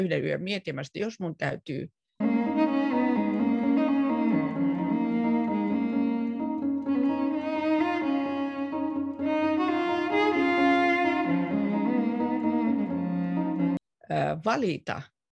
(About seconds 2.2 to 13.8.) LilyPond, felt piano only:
\new Staff \with { instrumentName = "Felt piano" } { \time 5/4 \key des \mixolydian \tempo 4 = 129 des'8 ees'4 ees'8 ees'8 des'8 des'4 ees'8 des'8 | des'8 ees'4 ees'8 ees'8 des'8 des'4 ees'8 des'8 | des'8 ees'4 ees'8 ees'8 des'8 des'4 ees'8 des'8 | des'8 ees'4 ees'8 ees'8 des'8 des'4 ees'8 des'8 |
des'8 ees'4 ees'8 ees'8 des'8 des'4 ees'8 des'8 | }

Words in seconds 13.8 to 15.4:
äh, valita